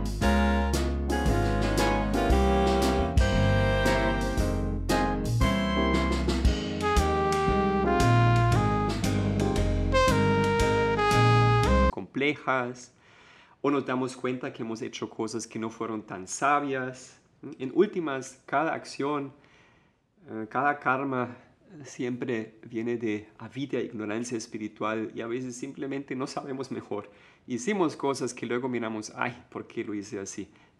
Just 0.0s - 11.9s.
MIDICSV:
0, 0, Header, 1, 8, 480
1, 0, Start_track
1, 0, Key_signature, -4, "minor"
1, 0, Tempo, 519031
1, 196, Time_signature, 4, 2, 24, 8
1, 11005, End_track
2, 0, Start_track
2, 0, Title_t, "Trumpet section"
2, 0, Program_c, 0, 61
2, 1641, Note_on_c, 0, 80, 90
2, 1642, Note_on_c, 0, 65, 80
2, 1643, Note_on_c, 0, 71, 73
2, 1644, Note_on_c, 0, 73, 76
2, 1863, Note_off_c, 0, 80, 0
2, 1864, Note_off_c, 0, 65, 0
2, 1865, Note_off_c, 0, 71, 0
2, 1865, Note_off_c, 0, 73, 0
2, 3562, Note_on_c, 0, 64, 75
2, 3563, Note_on_c, 0, 73, 68
2, 3564, Note_on_c, 0, 72, 71
2, 3564, Note_on_c, 0, 82, 90
2, 3784, Note_off_c, 0, 64, 0
2, 3785, Note_off_c, 0, 73, 0
2, 3785, Note_off_c, 0, 82, 0
2, 3786, Note_off_c, 0, 72, 0
2, 4523, Note_on_c, 0, 65, 82
2, 4523, Note_on_c, 0, 72, 77
2, 4523, Note_on_c, 0, 75, 74
2, 4524, Note_on_c, 0, 80, 93
2, 4745, Note_off_c, 0, 65, 0
2, 4745, Note_off_c, 0, 72, 0
2, 4745, Note_off_c, 0, 75, 0
2, 4746, Note_off_c, 0, 80, 0
2, 4997, Note_on_c, 0, 64, 86
2, 4999, Note_on_c, 0, 73, 72
2, 5000, Note_on_c, 0, 72, 81
2, 5000, Note_on_c, 0, 84, 95
2, 5743, Note_off_c, 0, 64, 0
2, 5744, Note_off_c, 0, 72, 0
2, 5744, Note_off_c, 0, 73, 0
2, 5744, Note_off_c, 0, 84, 0
2, 11005, End_track
3, 0, Start_track
3, 0, Title_t, "Trumpet"
3, 0, Program_c, 1, 56
3, 6315, Note_on_c, 1, 68, 87
3, 6470, Note_on_c, 1, 67, 78
3, 6483, Note_off_c, 1, 68, 0
3, 7266, Note_off_c, 1, 67, 0
3, 7271, Note_on_c, 1, 65, 90
3, 7918, Note_on_c, 1, 68, 74
3, 7932, Note_off_c, 1, 65, 0
3, 8230, Note_off_c, 1, 68, 0
3, 9189, Note_on_c, 1, 72, 102
3, 9359, Note_on_c, 1, 70, 83
3, 9373, Note_off_c, 1, 72, 0
3, 10142, Note_off_c, 1, 70, 0
3, 10148, Note_on_c, 1, 68, 97
3, 10795, Note_on_c, 1, 72, 80
3, 10809, Note_off_c, 1, 68, 0
3, 11005, Note_off_c, 1, 72, 0
3, 11005, End_track
4, 0, Start_track
4, 0, Title_t, "Grand piano"
4, 0, Program_c, 2, 0
4, 1000, Note_on_c, 2, 59, 54
4, 1007, Note_on_c, 2, 61, 50
4, 1011, Note_on_c, 2, 63, 51
4, 1011, Note_on_c, 2, 65, 53
4, 1015, Note_on_c, 2, 68, 62
4, 1604, Note_off_c, 2, 59, 0
4, 1607, Note_off_c, 2, 61, 0
4, 1609, Note_off_c, 2, 63, 0
4, 1609, Note_off_c, 2, 65, 0
4, 1611, Note_off_c, 2, 68, 0
4, 1969, Note_on_c, 2, 61, 57
4, 1970, Note_on_c, 2, 58, 59
4, 1970, Note_on_c, 2, 60, 52
4, 1975, Note_on_c, 2, 64, 55
4, 1975, Note_on_c, 2, 67, 67
4, 2103, Note_off_c, 2, 58, 0
4, 2103, Note_off_c, 2, 60, 0
4, 2103, Note_off_c, 2, 61, 0
4, 2106, Note_off_c, 2, 64, 0
4, 2106, Note_off_c, 2, 67, 0
4, 3552, Note_on_c, 2, 58, 55
4, 3555, Note_on_c, 2, 60, 47
4, 3558, Note_on_c, 2, 61, 51
4, 3559, Note_on_c, 2, 64, 48
4, 3563, Note_on_c, 2, 67, 62
4, 4035, Note_off_c, 2, 58, 0
4, 4037, Note_off_c, 2, 60, 0
4, 4039, Note_off_c, 2, 61, 0
4, 4039, Note_off_c, 2, 64, 0
4, 4041, Note_off_c, 2, 67, 0
4, 5325, Note_on_c, 2, 58, 58
4, 5327, Note_on_c, 2, 60, 52
4, 5328, Note_on_c, 2, 61, 59
4, 5330, Note_on_c, 2, 64, 55
4, 5333, Note_on_c, 2, 67, 67
4, 5461, Note_off_c, 2, 58, 0
4, 5463, Note_off_c, 2, 60, 0
4, 5463, Note_off_c, 2, 61, 0
4, 5464, Note_off_c, 2, 64, 0
4, 5466, Note_off_c, 2, 67, 0
4, 7245, Note_on_c, 2, 56, 70
4, 7251, Note_on_c, 2, 60, 66
4, 7252, Note_on_c, 2, 65, 62
4, 7253, Note_on_c, 2, 63, 65
4, 7256, Note_on_c, 2, 67, 75
4, 7382, Note_off_c, 2, 56, 0
4, 7385, Note_off_c, 2, 60, 0
4, 7385, Note_off_c, 2, 63, 0
4, 7385, Note_off_c, 2, 65, 0
4, 7387, Note_off_c, 2, 67, 0
4, 8686, Note_on_c, 2, 56, 59
4, 8688, Note_on_c, 2, 60, 60
4, 8694, Note_on_c, 2, 63, 52
4, 8697, Note_on_c, 2, 65, 57
4, 8698, Note_on_c, 2, 67, 66
4, 8822, Note_off_c, 2, 56, 0
4, 8823, Note_off_c, 2, 60, 0
4, 8826, Note_off_c, 2, 63, 0
4, 8827, Note_off_c, 2, 65, 0
4, 8828, Note_off_c, 2, 67, 0
4, 11005, End_track
5, 0, Start_track
5, 0, Title_t, "Saxophone section"
5, 0, Program_c, 3, 65
5, 199, Note_on_c, 3, 70, 98
5, 202, Note_on_c, 3, 56, 88
5, 203, Note_on_c, 3, 65, 93
5, 204, Note_on_c, 3, 61, 92
5, 645, Note_off_c, 3, 70, 0
5, 646, Note_off_c, 3, 56, 0
5, 647, Note_off_c, 3, 61, 0
5, 647, Note_off_c, 3, 65, 0
5, 1022, Note_on_c, 3, 68, 81
5, 1023, Note_on_c, 3, 61, 66
5, 1025, Note_on_c, 3, 59, 72
5, 1026, Note_on_c, 3, 53, 68
5, 1154, Note_off_c, 3, 68, 0
5, 1155, Note_off_c, 3, 61, 0
5, 1156, Note_off_c, 3, 53, 0
5, 1156, Note_off_c, 3, 59, 0
5, 1178, Note_on_c, 3, 56, 75
5, 1178, Note_on_c, 3, 59, 68
5, 1179, Note_on_c, 3, 61, 69
5, 1181, Note_on_c, 3, 65, 78
5, 1495, Note_off_c, 3, 59, 0
5, 1499, Note_off_c, 3, 56, 0
5, 1499, Note_off_c, 3, 61, 0
5, 1500, Note_off_c, 3, 65, 0
5, 1506, Note_on_c, 3, 59, 74
5, 1509, Note_on_c, 3, 63, 84
5, 1512, Note_on_c, 3, 61, 75
5, 1513, Note_on_c, 3, 56, 70
5, 1945, Note_off_c, 3, 59, 0
5, 1946, Note_off_c, 3, 63, 0
5, 1948, Note_off_c, 3, 56, 0
5, 1948, Note_off_c, 3, 61, 0
5, 1982, Note_on_c, 3, 61, 76
5, 1983, Note_on_c, 3, 56, 78
5, 1983, Note_on_c, 3, 59, 79
5, 1984, Note_on_c, 3, 65, 96
5, 2114, Note_off_c, 3, 61, 0
5, 2115, Note_off_c, 3, 56, 0
5, 2115, Note_off_c, 3, 59, 0
5, 2115, Note_off_c, 3, 65, 0
5, 2135, Note_on_c, 3, 52, 86
5, 2135, Note_on_c, 3, 67, 98
5, 2139, Note_on_c, 3, 61, 86
5, 2140, Note_on_c, 3, 58, 91
5, 2901, Note_off_c, 3, 52, 0
5, 2901, Note_off_c, 3, 67, 0
5, 2903, Note_off_c, 3, 58, 0
5, 2903, Note_off_c, 3, 61, 0
5, 2951, Note_on_c, 3, 64, 88
5, 2951, Note_on_c, 3, 67, 87
5, 2956, Note_on_c, 3, 58, 85
5, 2957, Note_on_c, 3, 72, 101
5, 4049, Note_off_c, 3, 64, 0
5, 4381, Note_off_c, 3, 67, 0
5, 4383, Note_off_c, 3, 58, 0
5, 4384, Note_off_c, 3, 72, 0
5, 11005, End_track
6, 0, Start_track
6, 0, Title_t, "Hollow-body jazz guitar"
6, 0, Program_c, 4, 26
6, 195, Note_on_c, 4, 49, 46
6, 206, Note_on_c, 4, 56, 45
6, 218, Note_on_c, 4, 59, 44
6, 226, Note_on_c, 4, 65, 50
6, 542, Note_off_c, 4, 49, 0
6, 548, Note_off_c, 4, 56, 0
6, 553, Note_off_c, 4, 59, 0
6, 557, Note_off_c, 4, 65, 0
6, 674, Note_on_c, 4, 49, 62
6, 682, Note_on_c, 4, 56, 67
6, 688, Note_on_c, 4, 59, 62
6, 694, Note_on_c, 4, 65, 68
6, 1022, Note_off_c, 4, 49, 0
6, 1026, Note_off_c, 4, 56, 0
6, 1029, Note_off_c, 4, 59, 0
6, 1032, Note_off_c, 4, 65, 0
6, 1154, Note_on_c, 4, 49, 43
6, 1162, Note_on_c, 4, 56, 46
6, 1172, Note_on_c, 4, 59, 47
6, 1185, Note_on_c, 4, 65, 46
6, 1502, Note_off_c, 4, 49, 0
6, 1506, Note_off_c, 4, 56, 0
6, 1511, Note_off_c, 4, 59, 0
6, 1517, Note_off_c, 4, 65, 0
6, 1637, Note_on_c, 4, 49, 55
6, 1648, Note_on_c, 4, 56, 62
6, 1653, Note_on_c, 4, 59, 63
6, 1657, Note_on_c, 4, 65, 57
6, 1983, Note_off_c, 4, 49, 0
6, 1989, Note_off_c, 4, 56, 0
6, 1991, Note_off_c, 4, 59, 0
6, 1993, Note_off_c, 4, 65, 0
6, 2119, Note_on_c, 4, 48, 43
6, 2129, Note_on_c, 4, 52, 46
6, 2139, Note_on_c, 4, 58, 51
6, 2151, Note_on_c, 4, 61, 51
6, 2465, Note_off_c, 4, 48, 0
6, 2470, Note_off_c, 4, 52, 0
6, 2474, Note_off_c, 4, 58, 0
6, 2480, Note_off_c, 4, 61, 0
6, 2599, Note_on_c, 4, 48, 62
6, 2606, Note_on_c, 4, 52, 61
6, 2614, Note_on_c, 4, 58, 63
6, 2620, Note_on_c, 4, 61, 72
6, 2945, Note_off_c, 4, 48, 0
6, 2948, Note_off_c, 4, 52, 0
6, 2952, Note_off_c, 4, 58, 0
6, 2955, Note_off_c, 4, 61, 0
6, 3080, Note_on_c, 4, 48, 47
6, 3091, Note_on_c, 4, 52, 43
6, 3102, Note_on_c, 4, 58, 48
6, 3113, Note_on_c, 4, 61, 46
6, 3425, Note_off_c, 4, 48, 0
6, 3431, Note_off_c, 4, 52, 0
6, 3436, Note_off_c, 4, 58, 0
6, 3442, Note_off_c, 4, 61, 0
6, 3562, Note_on_c, 4, 48, 61
6, 3568, Note_on_c, 4, 52, 63
6, 3577, Note_on_c, 4, 58, 69
6, 3584, Note_on_c, 4, 61, 67
6, 3907, Note_off_c, 4, 48, 0
6, 3909, Note_off_c, 4, 52, 0
6, 3914, Note_off_c, 4, 58, 0
6, 3917, Note_off_c, 4, 61, 0
6, 4040, Note_on_c, 4, 41, 54
6, 4053, Note_on_c, 4, 51, 51
6, 4062, Note_on_c, 4, 56, 53
6, 4069, Note_on_c, 4, 60, 60
6, 4385, Note_off_c, 4, 41, 0
6, 4392, Note_off_c, 4, 51, 0
6, 4396, Note_off_c, 4, 56, 0
6, 4400, Note_off_c, 4, 60, 0
6, 4521, Note_on_c, 4, 41, 60
6, 4528, Note_on_c, 4, 51, 78
6, 4535, Note_on_c, 4, 56, 70
6, 4541, Note_on_c, 4, 60, 74
6, 4866, Note_off_c, 4, 41, 0
6, 4870, Note_off_c, 4, 51, 0
6, 4873, Note_off_c, 4, 56, 0
6, 4876, Note_off_c, 4, 60, 0
6, 5002, Note_on_c, 4, 48, 53
6, 5017, Note_on_c, 4, 52, 50
6, 5025, Note_on_c, 4, 58, 50
6, 5037, Note_on_c, 4, 61, 51
6, 5346, Note_off_c, 4, 48, 0
6, 5354, Note_off_c, 4, 52, 0
6, 5358, Note_off_c, 4, 58, 0
6, 5364, Note_off_c, 4, 61, 0
6, 5487, Note_on_c, 4, 48, 62
6, 5493, Note_on_c, 4, 52, 63
6, 5498, Note_on_c, 4, 58, 64
6, 5504, Note_on_c, 4, 61, 67
6, 5829, Note_off_c, 4, 48, 0
6, 5832, Note_off_c, 4, 52, 0
6, 5835, Note_off_c, 4, 58, 0
6, 5838, Note_off_c, 4, 61, 0
6, 5964, Note_on_c, 4, 41, 50
6, 5975, Note_on_c, 4, 51, 55
6, 5985, Note_on_c, 4, 56, 57
6, 5992, Note_on_c, 4, 60, 58
6, 6307, Note_off_c, 4, 41, 0
6, 6313, Note_off_c, 4, 51, 0
6, 6318, Note_off_c, 4, 56, 0
6, 6322, Note_off_c, 4, 60, 0
6, 6436, Note_on_c, 4, 41, 58
6, 6444, Note_on_c, 4, 51, 59
6, 6452, Note_on_c, 4, 56, 60
6, 6458, Note_on_c, 4, 60, 61
6, 6783, Note_off_c, 4, 41, 0
6, 6788, Note_off_c, 4, 51, 0
6, 6792, Note_off_c, 4, 56, 0
6, 6795, Note_off_c, 4, 60, 0
6, 6907, Note_on_c, 4, 41, 46
6, 6918, Note_on_c, 4, 51, 39
6, 6930, Note_on_c, 4, 56, 46
6, 6937, Note_on_c, 4, 60, 44
6, 7259, Note_off_c, 4, 41, 0
6, 7265, Note_off_c, 4, 51, 0
6, 7271, Note_off_c, 4, 56, 0
6, 7274, Note_off_c, 4, 60, 0
6, 7396, Note_on_c, 4, 41, 51
6, 7402, Note_on_c, 4, 51, 61
6, 7413, Note_on_c, 4, 56, 59
6, 7413, Note_on_c, 4, 60, 66
6, 7744, Note_off_c, 4, 41, 0
6, 7747, Note_off_c, 4, 51, 0
6, 7752, Note_off_c, 4, 56, 0
6, 7752, Note_off_c, 4, 60, 0
6, 7869, Note_on_c, 4, 41, 47
6, 7883, Note_on_c, 4, 51, 49
6, 7888, Note_on_c, 4, 56, 48
6, 7897, Note_on_c, 4, 60, 48
6, 8220, Note_off_c, 4, 41, 0
6, 8227, Note_off_c, 4, 51, 0
6, 8230, Note_off_c, 4, 56, 0
6, 8234, Note_off_c, 4, 60, 0
6, 8347, Note_on_c, 4, 41, 63
6, 8356, Note_on_c, 4, 51, 64
6, 8363, Note_on_c, 4, 56, 68
6, 8369, Note_on_c, 4, 60, 70
6, 8699, Note_off_c, 4, 41, 0
6, 8703, Note_off_c, 4, 51, 0
6, 8707, Note_off_c, 4, 56, 0
6, 8710, Note_off_c, 4, 60, 0
6, 8828, Note_on_c, 4, 41, 47
6, 8841, Note_on_c, 4, 51, 49
6, 8852, Note_on_c, 4, 56, 52
6, 8858, Note_on_c, 4, 60, 59
6, 9180, Note_off_c, 4, 41, 0
6, 9186, Note_off_c, 4, 51, 0
6, 9191, Note_off_c, 4, 56, 0
6, 9194, Note_off_c, 4, 60, 0
6, 9311, Note_on_c, 4, 41, 53
6, 9320, Note_on_c, 4, 51, 55
6, 9327, Note_on_c, 4, 56, 65
6, 9335, Note_on_c, 4, 60, 65
6, 9661, Note_off_c, 4, 41, 0
6, 9665, Note_off_c, 4, 51, 0
6, 9669, Note_off_c, 4, 56, 0
6, 9673, Note_off_c, 4, 60, 0
6, 9791, Note_on_c, 4, 41, 45
6, 9802, Note_on_c, 4, 51, 44
6, 9813, Note_on_c, 4, 56, 50
6, 9823, Note_on_c, 4, 60, 51
6, 10141, Note_off_c, 4, 41, 0
6, 10147, Note_off_c, 4, 51, 0
6, 10152, Note_off_c, 4, 56, 0
6, 10157, Note_off_c, 4, 60, 0
6, 10274, Note_on_c, 4, 41, 60
6, 10281, Note_on_c, 4, 51, 64
6, 10287, Note_on_c, 4, 56, 61
6, 10294, Note_on_c, 4, 60, 68
6, 10622, Note_off_c, 4, 41, 0
6, 10626, Note_off_c, 4, 51, 0
6, 10629, Note_off_c, 4, 56, 0
6, 10633, Note_off_c, 4, 60, 0
6, 10747, Note_on_c, 4, 41, 42
6, 10759, Note_on_c, 4, 51, 46
6, 10770, Note_on_c, 4, 56, 49
6, 10782, Note_on_c, 4, 60, 46
6, 11005, Note_off_c, 4, 41, 0
6, 11005, Note_off_c, 4, 51, 0
6, 11005, Note_off_c, 4, 56, 0
6, 11005, Note_off_c, 4, 60, 0
6, 11005, End_track
7, 0, Start_track
7, 0, Title_t, "Upright bass"
7, 0, Program_c, 5, 32
7, 0, Note_on_c, 5, 32, 82
7, 155, Note_off_c, 5, 32, 0
7, 197, Note_on_c, 5, 37, 81
7, 1120, Note_off_c, 5, 37, 0
7, 1158, Note_on_c, 5, 32, 83
7, 2081, Note_off_c, 5, 32, 0
7, 2120, Note_on_c, 5, 36, 87
7, 2722, Note_off_c, 5, 36, 0
7, 2757, Note_on_c, 5, 40, 65
7, 2906, Note_off_c, 5, 40, 0
7, 2922, Note_on_c, 5, 43, 70
7, 3069, Note_off_c, 5, 43, 0
7, 3073, Note_on_c, 5, 31, 89
7, 3999, Note_off_c, 5, 31, 0
7, 4040, Note_on_c, 5, 29, 82
7, 4814, Note_off_c, 5, 29, 0
7, 4846, Note_on_c, 5, 34, 73
7, 4986, Note_off_c, 5, 34, 0
7, 5000, Note_on_c, 5, 36, 82
7, 5923, Note_off_c, 5, 36, 0
7, 5959, Note_on_c, 5, 41, 74
7, 6425, Note_off_c, 5, 41, 0
7, 6439, Note_on_c, 5, 39, 92
7, 6905, Note_off_c, 5, 39, 0
7, 6916, Note_on_c, 5, 36, 77
7, 7383, Note_off_c, 5, 36, 0
7, 7393, Note_on_c, 5, 34, 86
7, 7862, Note_off_c, 5, 34, 0
7, 7874, Note_on_c, 5, 32, 85
7, 8342, Note_off_c, 5, 32, 0
7, 8355, Note_on_c, 5, 31, 85
7, 8823, Note_off_c, 5, 31, 0
7, 8834, Note_on_c, 5, 29, 84
7, 9302, Note_off_c, 5, 29, 0
7, 9316, Note_on_c, 5, 31, 89
7, 9783, Note_off_c, 5, 31, 0
7, 9797, Note_on_c, 5, 32, 81
7, 10263, Note_off_c, 5, 32, 0
7, 10273, Note_on_c, 5, 34, 89
7, 10741, Note_off_c, 5, 34, 0
7, 10756, Note_on_c, 5, 36, 83
7, 11005, Note_off_c, 5, 36, 0
7, 11005, End_track
8, 0, Start_track
8, 0, Title_t, "Drums"
8, 49, Note_on_c, 9, 46, 39
8, 142, Note_off_c, 9, 46, 0
8, 200, Note_on_c, 9, 36, 34
8, 202, Note_on_c, 9, 46, 48
8, 292, Note_off_c, 9, 36, 0
8, 294, Note_off_c, 9, 46, 0
8, 678, Note_on_c, 9, 42, 58
8, 679, Note_on_c, 9, 38, 66
8, 770, Note_off_c, 9, 42, 0
8, 771, Note_off_c, 9, 38, 0
8, 1012, Note_on_c, 9, 46, 41
8, 1105, Note_off_c, 9, 46, 0
8, 1161, Note_on_c, 9, 36, 31
8, 1162, Note_on_c, 9, 46, 47
8, 1253, Note_off_c, 9, 36, 0
8, 1254, Note_off_c, 9, 46, 0
8, 1323, Note_on_c, 9, 38, 26
8, 1415, Note_off_c, 9, 38, 0
8, 1485, Note_on_c, 9, 38, 44
8, 1577, Note_off_c, 9, 38, 0
8, 1640, Note_on_c, 9, 42, 59
8, 1641, Note_on_c, 9, 38, 69
8, 1732, Note_off_c, 9, 42, 0
8, 1733, Note_off_c, 9, 38, 0
8, 1974, Note_on_c, 9, 46, 40
8, 2066, Note_off_c, 9, 46, 0
8, 2123, Note_on_c, 9, 36, 36
8, 2126, Note_on_c, 9, 46, 47
8, 2216, Note_off_c, 9, 36, 0
8, 2219, Note_off_c, 9, 46, 0
8, 2456, Note_on_c, 9, 38, 56
8, 2548, Note_off_c, 9, 38, 0
8, 2605, Note_on_c, 9, 42, 57
8, 2606, Note_on_c, 9, 38, 69
8, 2698, Note_off_c, 9, 42, 0
8, 2699, Note_off_c, 9, 38, 0
8, 2935, Note_on_c, 9, 36, 80
8, 2936, Note_on_c, 9, 49, 73
8, 3027, Note_off_c, 9, 36, 0
8, 3028, Note_off_c, 9, 49, 0
8, 3565, Note_on_c, 9, 42, 53
8, 3566, Note_on_c, 9, 38, 70
8, 3657, Note_off_c, 9, 42, 0
8, 3658, Note_off_c, 9, 38, 0
8, 3893, Note_on_c, 9, 46, 39
8, 3985, Note_off_c, 9, 46, 0
8, 4044, Note_on_c, 9, 36, 36
8, 4044, Note_on_c, 9, 46, 48
8, 4136, Note_off_c, 9, 36, 0
8, 4136, Note_off_c, 9, 46, 0
8, 4524, Note_on_c, 9, 42, 53
8, 4525, Note_on_c, 9, 38, 67
8, 4616, Note_off_c, 9, 42, 0
8, 4617, Note_off_c, 9, 38, 0
8, 4857, Note_on_c, 9, 46, 41
8, 4949, Note_off_c, 9, 46, 0
8, 5004, Note_on_c, 9, 36, 32
8, 5004, Note_on_c, 9, 46, 45
8, 5096, Note_off_c, 9, 36, 0
8, 5096, Note_off_c, 9, 46, 0
8, 5484, Note_on_c, 9, 38, 51
8, 5576, Note_off_c, 9, 38, 0
8, 5645, Note_on_c, 9, 38, 59
8, 5738, Note_off_c, 9, 38, 0
8, 5805, Note_on_c, 9, 38, 84
8, 5897, Note_off_c, 9, 38, 0
8, 5962, Note_on_c, 9, 36, 71
8, 5962, Note_on_c, 9, 49, 74
8, 6054, Note_off_c, 9, 36, 0
8, 6055, Note_off_c, 9, 49, 0
8, 6292, Note_on_c, 9, 51, 48
8, 6385, Note_off_c, 9, 51, 0
8, 6440, Note_on_c, 9, 36, 20
8, 6440, Note_on_c, 9, 44, 64
8, 6440, Note_on_c, 9, 51, 65
8, 6532, Note_off_c, 9, 36, 0
8, 6532, Note_off_c, 9, 44, 0
8, 6532, Note_off_c, 9, 51, 0
8, 6771, Note_on_c, 9, 51, 66
8, 6864, Note_off_c, 9, 51, 0
8, 6920, Note_on_c, 9, 36, 25
8, 7012, Note_off_c, 9, 36, 0
8, 7397, Note_on_c, 9, 44, 55
8, 7397, Note_on_c, 9, 51, 71
8, 7398, Note_on_c, 9, 36, 26
8, 7489, Note_off_c, 9, 44, 0
8, 7489, Note_off_c, 9, 51, 0
8, 7490, Note_off_c, 9, 36, 0
8, 7728, Note_on_c, 9, 51, 42
8, 7821, Note_off_c, 9, 51, 0
8, 7878, Note_on_c, 9, 36, 18
8, 7878, Note_on_c, 9, 51, 63
8, 7970, Note_off_c, 9, 36, 0
8, 7970, Note_off_c, 9, 51, 0
8, 8212, Note_on_c, 9, 38, 52
8, 8304, Note_off_c, 9, 38, 0
8, 8357, Note_on_c, 9, 44, 61
8, 8357, Note_on_c, 9, 51, 70
8, 8358, Note_on_c, 9, 36, 18
8, 8449, Note_off_c, 9, 44, 0
8, 8449, Note_off_c, 9, 51, 0
8, 8450, Note_off_c, 9, 36, 0
8, 8688, Note_on_c, 9, 51, 48
8, 8780, Note_off_c, 9, 51, 0
8, 8837, Note_on_c, 9, 36, 19
8, 8838, Note_on_c, 9, 51, 56
8, 8930, Note_off_c, 9, 36, 0
8, 8931, Note_off_c, 9, 51, 0
8, 9319, Note_on_c, 9, 36, 26
8, 9320, Note_on_c, 9, 44, 54
8, 9320, Note_on_c, 9, 51, 75
8, 9411, Note_off_c, 9, 36, 0
8, 9412, Note_off_c, 9, 44, 0
8, 9412, Note_off_c, 9, 51, 0
8, 9652, Note_on_c, 9, 51, 48
8, 9745, Note_off_c, 9, 51, 0
8, 9797, Note_on_c, 9, 51, 69
8, 9799, Note_on_c, 9, 36, 28
8, 9890, Note_off_c, 9, 51, 0
8, 9891, Note_off_c, 9, 36, 0
8, 10273, Note_on_c, 9, 44, 57
8, 10273, Note_on_c, 9, 51, 72
8, 10278, Note_on_c, 9, 36, 18
8, 10366, Note_off_c, 9, 44, 0
8, 10366, Note_off_c, 9, 51, 0
8, 10370, Note_off_c, 9, 36, 0
8, 10757, Note_on_c, 9, 51, 62
8, 10758, Note_on_c, 9, 36, 20
8, 10850, Note_off_c, 9, 36, 0
8, 10850, Note_off_c, 9, 51, 0
8, 11005, End_track
0, 0, End_of_file